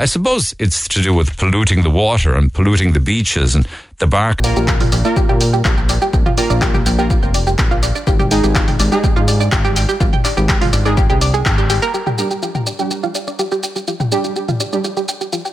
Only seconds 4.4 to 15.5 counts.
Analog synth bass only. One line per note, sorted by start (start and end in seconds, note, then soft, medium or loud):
4.40 4.53 A#1 medium
4.56 4.89 A#1 loud
4.92 5.03 A#1 medium
5.29 5.62 A#2 medium
5.65 5.98 A#1 medium
6.13 6.24 A#1 loud
6.50 6.83 A#1 medium
6.86 7.20 A#1 medium
7.23 7.56 F1 medium
7.59 7.92 A#1 medium
8.07 8.41 G#1 loud
8.44 8.77 G#1 medium
8.80 8.90 G#1 medium
9.16 9.49 G#2 medium
9.52 9.86 G#1 medium
10.00 10.11 G#1 medium
10.37 10.70 G#1 medium
10.73 11.07 G#1 medium
11.10 11.43 C2 medium
11.46 11.79 G#1 loud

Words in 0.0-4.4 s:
I suppose it's to do with polluting the water and polluting the beaches and the bark.